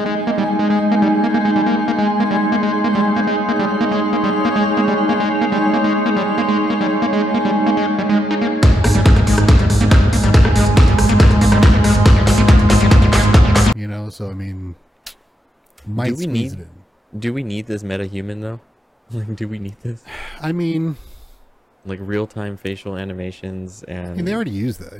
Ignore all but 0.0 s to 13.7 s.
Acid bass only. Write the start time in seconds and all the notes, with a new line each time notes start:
0.06 G#3
0.27 A#3
0.38 G3
0.59 G#3
0.70 G#3
0.91 A#3
1.02 G3
1.24 A#3
1.34 A#3
1.45 G#3
1.56 G3
1.66 A#3
1.88 A#3
1.99 G#3
2.20 A#3
2.31 G3
2.52 A#3
2.63 G#3
2.84 A#3
2.95 G3
3.16 A#3
3.27 G#3
3.49 A#3
3.59 G3
3.81 A#3
3.91 G#3
4.13 A#3
4.24 G3
4.45 A#3
4.56 G#3
4.77 A#3
4.88 G3
5.09 A#3
5.20 G#3
5.41 A#3
5.52 G3
5.74 A#3
5.84 G#3
6.06 A#3
6.16 G3
6.38 A#3
6.49 G#3
6.70 A#3
6.81 G3
7.02 A#3
7.13 G#3
7.34 A#3
7.45 G3
7.66 A#3
7.77 G#3
7.99 G3
8.09 G#3
8.31 D#4
8.41 A#3
8.63 G#3
8.84 A#3
8.95 G3
9.16 A#3
9.27 G#3
9.49 A#3
9.59 G3
9.81 A#3
9.91 G#3
10.13 A#3
10.24 G3
10.45 A#3
10.56 G#3
10.77 A#3
10.88 G3
11.09 A#3
11.20 G#3
11.41 A#3
11.52 G3
11.73 A#3
11.84 G#3
12.06 A#3
12.16 G3
12.38 A#3
12.48 G#3
12.70 A#3
12.81 G3
13.02 A#3
13.13 G#3
13.34 A#3
13.45 G3
13.66 A#3